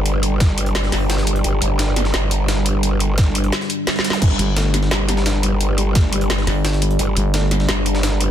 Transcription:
Already playing: wobble bass G1, ambient pad G3 D4 G4
0.06 closed hi-hat
0.23 closed hi-hat
0.40 kick, snare, closed hi-hat
0.58 closed hi-hat
0.66 closed hi-hat
0.75 wobble bass G1, snare, closed hi-hat
0.84 snare
0.92 wobble bass G1, snare, closed hi-hat, open hi-hat
1.10 snare, closed hi-hat
1.18 snare
1.27 closed hi-hat
1.36 closed hi-hat
1.44 wobble bass G1, closed hi-hat
1.62 wobble bass G1, closed hi-hat
1.79 snare, closed hi-hat
1.96 snare, closed hi-hat
2.05 snare
2.14 wobble bass G1, snare, closed hi-hat
2.31 closed hi-hat
2.48 snare, closed hi-hat
2.66 closed hi-hat
2.83 closed hi-hat
3.00 closed hi-hat
3.18 kick, snare, closed hi-hat
3.35 closed hi-hat
3.44 closed hi-hat
3.52 snare, closed hi-hat
3.61 snare
3.70 closed hi-hat
3.87 snare, closed hi-hat
3.96 snare
3.99 snare
4.04 snare, closed hi-hat
4.10 snare, zap
4.13 snare, closed hi-hat
4.22 wobble bass G1, ambient pad G4, kick, closed hi-hat, crash
4.39 fm bass G1, felt piano G3, closed hi-hat
4.57 felt piano A3, snare, closed hi-hat
4.74 felt piano G3, snare, closed hi-hat
4.83 snare
4.91 wobble bass G1, felt piano G3, snare, closed hi-hat
5.09 felt piano G3, snare, closed hi-hat
5.17 snare
5.26 felt piano D4, snare, closed hi-hat
5.43 felt piano G3, closed hi-hat
5.61 closed hi-hat
5.78 felt piano G3, closed hi-hat
5.95 felt piano A3, kick, snare, closed hi-hat
6.13 felt piano G3, closed hi-hat
6.21 closed hi-hat
6.30 wobble bass G1, felt piano G3, snare, closed hi-hat
6.39 snare
6.47 fm bass G1, felt piano G3, snare, closed hi-hat, open hi-hat
6.65 felt piano D4, snare, closed hi-hat
6.73 snare
6.82 felt piano G3, closed hi-hat
6.91 closed hi-hat
6.99 wobble bass G1, ambient pad A#4, closed hi-hat
7.17 fm bass G1, felt piano G3, closed hi-hat
7.34 felt piano A3, snare, closed hi-hat
7.51 felt piano G3, snare, closed hi-hat
7.60 snare
7.69 wobble bass G1, felt piano G3, snare, closed hi-hat
7.86 felt piano G3, closed hi-hat
7.95 snare
8.03 felt piano D4, snare, closed hi-hat
8.21 felt piano G3, closed hi-hat

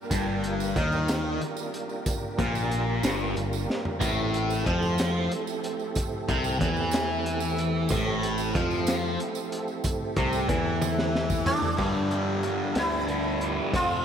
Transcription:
Already playing: tonewheel organ A#3 D4 F4 G4 A#4
0.11 picked electric bass G1, distorted electric guitar G2, kick, closed hi-hat, tambourine
0.44 closed hi-hat
0.60 tambourine
0.76 picked electric bass D#2, distorted electric guitar D#3, kick, closed hi-hat, tambourine
0.92 tambourine
1.08 snare, closed hi-hat, tambourine
1.41 closed hi-hat
1.57 tambourine
1.74 closed hi-hat, tambourine
1.89 tambourine
2.06 kick, closed hi-hat, tambourine
2.38 picked electric bass A#1, distorted electric guitar A#2, kick, closed hi-hat
2.55 tambourine
2.71 closed hi-hat, tambourine
3.03 picked electric bass G1, distorted electric guitar G2, snare, closed hi-hat, tambourine
3.21 tambourine
3.36 picked electric bass G1, distorted electric guitar G2, closed hi-hat, tambourine
3.53 tambourine
3.70 snare
3.85 floor tom
4.00 picked electric bass A1, distorted electric guitar A2, tonewheel organ A3 C4 E4 A4, kick, closed hi-hat, tambourine
4.34 closed hi-hat
4.50 tambourine
4.66 picked electric bass F2, distorted electric guitar F3, kick, closed hi-hat
4.82 tambourine
4.98 snare, closed hi-hat, tambourine
5.31 closed hi-hat
5.47 tambourine
5.63 closed hi-hat, tambourine
5.79 tambourine
5.95 kick, closed hi-hat, tambourine
6.28 picked electric bass C2, distorted electric guitar C3, kick, closed hi-hat
6.44 tambourine
6.60 picked electric bass E2, distorted electric guitar E3, kick, closed hi-hat, tambourine
6.76 tambourine
6.91 snare, closed hi-hat, tambourine
7.26 closed hi-hat
7.40 tambourine
7.57 closed hi-hat, tambourine
7.89 picked electric bass A1, distorted electric guitar A2, kick, closed hi-hat, tambourine
8.23 closed hi-hat
8.38 tambourine
8.54 picked electric bass F2, distorted electric guitar F3, kick, closed hi-hat, tambourine
8.71 tambourine
8.87 snare, closed hi-hat, tambourine
9.20 closed hi-hat
9.35 tambourine
9.52 closed hi-hat
9.68 tambourine
9.84 kick, closed hi-hat, tambourine
10.16 picked electric bass C2, distorted electric guitar C3, kick, closed hi-hat
10.33 tambourine
10.49 picked electric bass E2, distorted electric guitar E3, kick, closed hi-hat
10.82 high tom, tambourine
10.99 snare
11.15 snare
11.30 kick, tambourine
11.46 sitar D4, floor tom, tambourine
11.62 floor tom, tambourine
11.77 distorted electric guitar G2 D3 G3, picked electric bass G2, tonewheel organ F3 D4 G4 A#4, kick, crash
12.11 distorted electric guitar D3 G3, closed hi-hat
12.43 distorted electric guitar G2 D3, closed hi-hat
12.48 distorted electric guitar G3
12.75 picked electric bass D2, distorted electric guitar G2 D3 G3, sitar E4, snare, closed hi-hat
13.08 distorted electric guitar G2 D3 G3, closed hi-hat
13.41 closed hi-hat
13.72 distorted electric guitar F2 C3 F3, picked electric bass F2, sitar F4, tonewheel organ A4 C5, kick, closed hi-hat

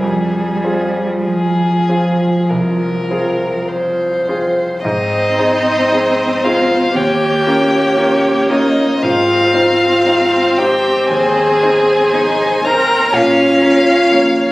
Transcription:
0.00 grand piano F2, cello G3, viola F4, violin G#4
0.64 grand piano C4 F4 G#4
1.24 cello F3, violin G#4
1.89 grand piano C4 F4 G#4
2.50 grand piano C2, violin A#4
3.11 grand piano C4 F4 G#4
3.69 violin C5
4.28 grand piano C4 F4 G#4
4.83 grand piano G#2, cello C4, viola D#4, violin C5 D#5
5.39 grand piano C4 D#4 G#4
5.91 grand piano C4 D#4 G#4
6.44 grand piano C4 D#4 G#4, viola F4, violin F5
6.93 grand piano D#2, cello A#3, viola G4, violin C#5 G5
7.46 grand piano C#4 F4 A#4
7.96 cello A#3, grand piano C#4 F4 A#4
8.49 grand piano C#4 F4 A#4, viola D#4, violin D#5
9.00 grand piano G#2, cello C4, viola F4, violin C5 F5
9.55 grand piano C4 D#4 C5
10.06 grand piano C4 D#4 C5
10.58 grand piano C4 D#4 C5, viola G4, violin G5
11.10 grand piano D#2, viola G#4, violin G#5
11.63 grand piano C4 D#4 C5
12.13 grand piano C4 D#4 C5, cello D#4
12.64 grand piano C4 D#4 C5, cello C4, viola A#4, violin A#5
13.12 grand piano A#2, cello C#4, viola F4, violin C#5 F5
13.61 grand piano A#3 C#4 C#5
14.12 grand piano A#3 C#4 C#5, cello A#3

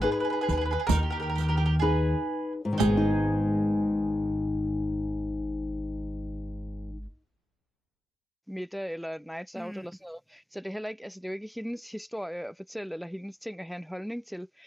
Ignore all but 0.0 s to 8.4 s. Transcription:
0.02 nylon-string guitar D#4 G#4 B4, mandolin G#4 B4
0.12 mandolin G#4 B4
0.20 mandolin B4
0.25 mandolin G#4
0.30 mandolin G#4 B4
0.41 mandolin G#4 B4
0.48 upright bass D#2, mandolin B4, riq
0.53 mandolin G#4
0.57 mandolin G#4 B4
0.65 mandolin B4
0.71 mandolin G#4 B4
0.80 mandolin G#4
0.87 upright bass D#2, nylon-string guitar D#3, mandolin A#4, riq
0.91 mandolin D#4
0.99 mandolin A#4
1.03 mandolin G4
1.10 mandolin G4 A#4
1.20 mandolin G4 A#4
1.29 mandolin A#4
1.36 mandolin G4, riq
1.41 mandolin G4 A#4
1.48 mandolin G4 A#4
1.57 mandolin G4 A#4
1.66 mandolin G4 A#4
1.79 nylon-string guitar D#4 G#4 B4, mandolin G#4 B4
2.65 nylon-string guitar G#2
2.73 nylon-string guitar D#3
2.78 upright bass G#1, nylon-string guitar G#3, mandolin D#4 G#4, riq
2.89 nylon-string guitar B3
2.97 nylon-string guitar D#4

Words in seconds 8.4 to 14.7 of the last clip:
middag eller nights out Mm. eller sådan noget. Så det er heller ikke, altså det er jo ikke hendes historie at fortælle, eller hendes ting at have en holdning til.